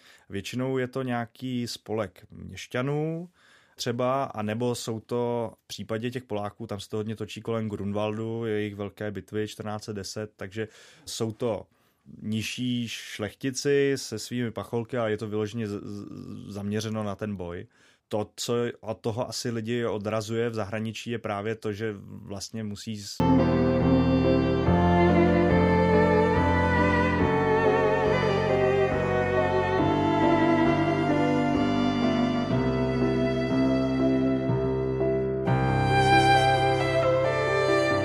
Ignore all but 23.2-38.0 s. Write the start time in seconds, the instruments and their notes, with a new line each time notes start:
Already playing: grand piano E1 E2 G3 E4 C5, cello C4, violin A4 C5
23.38 grand piano G3 E4 C5, cello B3, violin G4
23.80 grand piano E1 E2, cello C4, violin G4
24.24 grand piano G3 E4 C5
24.65 grand piano F1 F2, cello F4, violin A4 D5
25.09 grand piano A3 D4 D5, violin B4
25.50 grand piano F1 F2, cello A4, violin C5
25.93 grand piano A3 D4 D5, violin B4
26.35 grand piano F1 F2, violin A4, cello B4
26.76 grand piano A3 D4 D5, violin G4
27.19 grand piano F#1 F#2, violin F#4 D#5, cello A4
27.64 grand piano C4 F#4 D#5
28.04 grand piano F#1 F#2, violin D5
28.13 cello B4
28.21 cello A4
28.29 cello G4
28.38 cello A4
28.47 grand piano C4 F#4 D#5, cello G4, violin C5
28.91 grand piano F#1 F#2, cello F#4, violin B4
29.35 grand piano C4 F#4 D#5, violin A4
29.78 grand piano G1 G2, cello E4, violin F5
30.22 grand piano B3 F4 D5
30.65 grand piano G1 G2, violin G4
31.09 grand piano B3 F4 D5, cello D4, violin B4
31.54 grand piano G1 G2, cello B3, violin D5
32.02 grand piano A3 F4 E5
32.49 grand piano C2 C3, cello B3, violin E5
33.01 grand piano G3 E4 E5
33.49 grand piano C2 C3, cello C4
33.99 grand piano G3 E4 E5
34.49 grand piano C2 C3
35.00 grand piano G3 E4 E5
35.46 grand piano C2, violin C5 G5
35.68 grand piano G2
35.90 grand piano G3
36.12 grand piano E4
36.35 cello E4, grand piano E5
36.57 grand piano G4
36.80 violin E5, grand piano E5
37.03 violin C5, grand piano E6
37.24 cello A4, violin D5, grand piano E5
37.47 grand piano G4
37.68 grand piano E4, cello G4
37.91 grand piano G2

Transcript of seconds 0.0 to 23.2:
Většinou je to nějaký spolek měšťanů, třeba, a nebo jsou to v případě těch Poláků, tam se to hodně točí kolem Grunwaldu, jejich velké bitvy 1410, takže jsou to nižší šlechtici se svými pacholky a je to vyloženě zaměřeno na ten boj. To, co od toho asi lidi odrazuje v zahraničí, je právě to, že vlastně musí